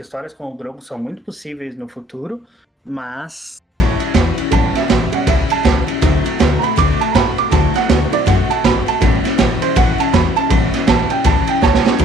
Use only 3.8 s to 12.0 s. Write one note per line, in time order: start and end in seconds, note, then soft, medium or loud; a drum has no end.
3.80 3.94 A1 loud
3.80 4.00 A2 medium
3.80 4.00 E3 medium
3.80 4.01 G3 medium
3.80 4.00 C#4 medium
3.80 3.98 E4 medium
3.80 4.11 C#5 medium
3.80 4.13 A5 loud
3.99 4.13 G3 medium
3.99 4.14 C#4 soft
3.99 4.14 E4 medium
3.99 muted upright bass stroke medium
3.99 ride medium
4.14 4.31 E2 medium
4.14 4.37 E3 medium
4.14 4.38 G3 medium
4.14 4.37 C#4 medium
4.14 4.36 E4 medium
4.14 kick medium
4.14 snare loud
4.14 ride medium
4.38 4.52 G3 medium
4.38 4.52 C#4 medium
4.38 4.52 E4 medium
4.38 muted upright bass stroke medium
4.38 ride medium
4.51 4.69 A1 loud
4.51 4.75 A2 medium
4.51 4.75 E3 medium
4.51 4.79 G3 medium
4.51 4.75 G3 medium
4.51 4.79 B3 medium
4.51 4.79 C#4 medium
4.51 4.76 C#4 medium
4.51 4.74 E4 medium
4.51 4.75 A5 medium
4.51 kick loud
4.51 ride medium
4.75 4.88 G3 soft
4.75 4.89 C#4 soft
4.75 4.90 E4 medium
4.75 5.12 E5 medium
4.75 muted upright bass stroke medium
4.75 snare soft
4.75 ride medium
4.88 5.07 A1 medium
4.88 5.12 E3 medium
4.88 5.13 G3 medium
4.88 5.12 C#4 medium
4.88 5.11 E4 medium
4.88 snare loud
4.88 ride medium
5.12 5.26 G3 medium
5.12 5.27 G3 soft
5.12 5.26 B3 soft
5.12 5.26 C#4 medium
5.12 5.27 C#4 medium
5.12 5.27 E4 medium
5.12 5.28 F#5 medium
5.12 muted upright bass stroke medium
5.12 ride medium
5.27 5.44 C#2 medium
5.27 5.50 A2 medium
5.27 5.50 E3 medium
5.27 5.51 G3 medium
5.27 5.50 C#4 medium
5.27 5.48 E4 medium
5.27 5.50 E5 medium
5.27 kick loud
5.27 snare soft
5.27 ride medium
5.49 5.64 G3 soft
5.49 5.64 C#4 soft
5.49 5.64 E4 medium
5.49 5.87 A5 loud
5.49 muted upright bass stroke medium
5.49 ride medium
5.64 5.82 C#2 medium
5.64 5.87 E3 medium
5.64 5.88 G3 medium
5.64 5.87 C#4 medium
5.64 5.86 E4 medium
5.64 kick medium
5.64 snare loud
5.64 ride medium
5.87 6.02 G3 soft
5.87 6.03 C#4 medium
5.87 6.02 E4 medium
5.87 muted upright bass stroke medium
5.87 ride medium
6.02 6.19 D2 medium
6.02 6.25 D3 medium
6.02 6.60 F#3 medium
6.02 6.25 A3 medium
6.02 6.60 C4 medium
6.02 6.25 C4 loud
6.02 6.60 E4 medium
6.02 6.23 F#4 loud
6.02 kick loud
6.02 snare soft
6.02 ride medium
6.24 6.38 A3 soft
6.24 6.39 C4 medium
6.24 6.39 F#4 medium
6.24 muted upright bass stroke medium
6.24 ride medium
6.39 6.57 D2 medium
6.39 6.62 D3 medium
6.39 6.63 A3 medium
6.39 6.62 C4 medium
6.39 6.61 F#4 medium
6.39 snare loud
6.39 ride medium
6.59 6.77 F#4 medium
6.59 6.61 A#5 medium
6.63 6.76 A3 soft
6.63 6.76 C4 soft
6.63 6.77 B5 loud
6.63 muted upright bass stroke medium
6.63 ride medium
6.76 6.94 D2 medium
6.76 7.00 D3 medium
6.76 7.00 A3 medium
6.76 7.00 C4 medium
6.76 6.98 F#4 loud
6.76 7.00 D6 loud
6.76 kick loud
6.76 ride medium
6.99 7.14 A3 soft
6.99 7.15 C4 medium
6.99 7.14 F#4 medium
6.99 7.15 A5 loud
6.99 muted upright bass stroke medium
6.99 ride medium
7.12 7.32 A2 medium
7.12 7.37 D3 medium
7.12 7.38 A3 medium
7.12 7.14 A#5 medium
7.12 kick medium
7.12 snare loud
7.12 ride medium
7.16 7.37 C4 medium
7.16 7.35 F#4 medium
7.16 7.38 B5 loud
7.37 7.51 A3 soft
7.37 7.51 C4 medium
7.37 7.52 F#4 medium
7.37 7.52 D6 loud
7.37 muted upright bass stroke medium
7.37 ride medium
7.51 7.69 D2 medium
7.51 7.75 D3 medium
7.51 8.09 F#3 medium
7.51 7.75 A3 medium
7.51 8.09 C4 medium
7.51 7.74 C4 medium
7.51 8.09 E4 medium
7.51 7.73 F#4 medium
7.51 7.75 A5 medium
7.51 kick loud
7.51 snare soft
7.51 ride medium
7.74 7.90 A3 soft
7.74 7.90 C4 medium
7.74 7.89 F#4 medium
7.74 7.89 F#5 loud
7.74 muted upright bass stroke medium
7.74 snare soft
7.74 ride medium
7.89 8.06 D2 loud
7.89 8.12 D3 medium
7.89 8.13 A3 medium
7.89 8.13 C4 medium
7.89 8.11 F#4 medium
7.89 snare loud
7.89 ride medium
8.12 8.25 F#3 medium
8.12 8.25 A3 soft
8.12 8.25 C4 medium
8.12 8.26 C4 medium
8.12 8.26 E4 medium
8.12 8.27 F#4 medium
8.12 8.27 D5 loud
8.12 ride medium
8.26 8.43 F#2 loud
8.26 8.49 D3 medium
8.26 8.50 A3 medium
8.26 8.49 C4 medium
8.26 8.48 F#4 loud
8.26 8.49 F#5 medium
8.26 kick loud
8.26 snare soft
8.26 ride medium
8.49 8.64 A3 soft
8.49 8.64 C4 medium
8.49 8.64 F#4 medium
8.49 8.64 A5 medium
8.49 muted upright bass stroke medium
8.49 ride medium
8.64 8.81 G#1 medium
8.64 8.87 D3 medium
8.64 8.88 A3 medium
8.64 8.87 C4 medium
8.64 8.85 F#4 medium
8.64 8.87 B5 medium
8.64 kick medium
8.64 snare loud
8.64 ride medium
8.86 9.02 A3 soft
8.86 9.02 C4 medium
8.86 9.01 F#4 medium
8.86 9.02 A5 loud
8.86 muted upright bass stroke medium
8.86 ride medium
9.01 9.18 A1 medium
9.01 9.24 A2 medium
9.01 9.25 E3 medium
9.01 9.28 G3 medium
9.01 9.25 G3 medium
9.01 9.29 B3 medium
9.01 9.29 C#4 medium
9.01 9.24 C#4 medium
9.01 9.23 E4 medium
9.01 kick loud
9.01 snare soft
9.01 ride medium
9.24 9.38 G3 medium
9.24 9.39 C#4 medium
9.24 9.39 E4 medium
9.24 muted upright bass stroke medium
9.24 snare soft
9.24 ride medium
9.38 9.55 A1 loud
9.38 9.61 E3 medium
9.38 9.62 G3 medium
9.38 9.62 C#4 medium
9.38 9.60 E4 medium
9.38 snare loud
9.38 ride medium
9.61 9.75 G3 soft
9.61 9.75 C#4 soft
9.61 9.76 E4 medium
9.61 9.76 C5 medium
9.61 muted upright bass stroke medium
9.61 ride medium
9.76 9.93 A1 loud
9.76 9.99 A2 medium
9.76 9.99 E3 medium
9.76 9.99 G3 medium
9.76 9.99 C#4 loud
9.76 9.97 E4 medium
9.76 9.99 F#5 loud
9.76 kick loud
9.76 snare soft
9.76 ride medium
9.98 10.13 G3 soft
9.98 10.13 C#4 soft
9.98 10.13 E4 medium
9.98 10.13 A5 medium
9.98 muted upright bass stroke medium
9.98 ride medium
10.13 10.30 E2 medium
10.13 10.36 E3 medium
10.13 10.37 G3 medium
10.13 10.36 C#4 medium
10.13 10.35 E4 medium
10.13 10.36 B5 medium
10.13 kick medium
10.13 snare loud
10.13 ride medium
10.36 10.50 G3 soft
10.36 10.51 C#4 medium
10.36 10.51 E4 medium
10.36 10.50 A5 loud
10.36 muted upright bass stroke medium
10.36 ride medium
10.49 10.67 A1 medium
10.49 10.74 A2 medium
10.49 10.74 E3 medium
10.49 11.07 G3 medium
10.49 10.74 G3 medium
10.49 11.08 B3 medium
10.49 11.08 C#4 medium
10.49 10.74 C#4 medium
10.49 10.72 E4 medium
10.49 kick loud
10.49 ride medium
10.73 10.87 G3 medium
10.73 10.88 C#4 medium
10.73 10.88 E4 medium
10.73 muted upright bass stroke medium
10.73 snare soft
10.73 ride medium
10.87 11.04 A1 medium
10.87 11.10 E3 medium
10.87 11.11 G3 medium
10.87 11.10 C#4 medium
10.87 11.08 E4 medium
10.87 11.11 A5 loud
10.87 snare loud
10.87 ride medium
11.09 11.24 G3 medium
11.09 11.24 C#4 medium
11.09 11.25 E4 medium
11.09 11.25 G5 loud
11.09 muted upright bass stroke medium
11.09 ride medium
11.24 11.42 C#2 medium
11.24 11.48 A2 medium
11.24 11.48 E3 medium
11.24 11.48 G3 medium
11.24 11.47 C#4 medium
11.24 11.46 E4 medium
11.24 11.48 A5 loud
11.24 kick loud
11.24 snare soft
11.24 ride medium
11.47 11.61 G3 soft
11.47 11.62 C#4 medium
11.47 11.62 E4 medium
11.47 11.63 G5 medium
11.47 ride medium
11.61 11.79 C#2 medium
11.61 11.85 E3 medium
11.61 11.85 G3 medium
11.61 11.83 E4 medium
11.61 11.97 C#5 loud
11.61 11.99 A5 loud
11.61 kick medium
11.61 snare medium
11.74 snare medium
11.84 11.99 G3 soft
11.84 12.00 C#4 medium
11.84 11.99 E4 medium
11.84 snare loud
11.98 12.05 E1 loud
11.98 12.05 E2 medium
11.98 12.05 B2 medium
11.98 12.05 E3 medium
11.98 12.05 F#3 medium
11.98 12.05 G#3 medium
11.98 12.05 D4 medium
11.98 12.05 E4 medium
11.98 kick loud
11.98 ride medium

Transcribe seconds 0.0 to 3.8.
que histórias com o Grogu são muito possíveis no futuro, mas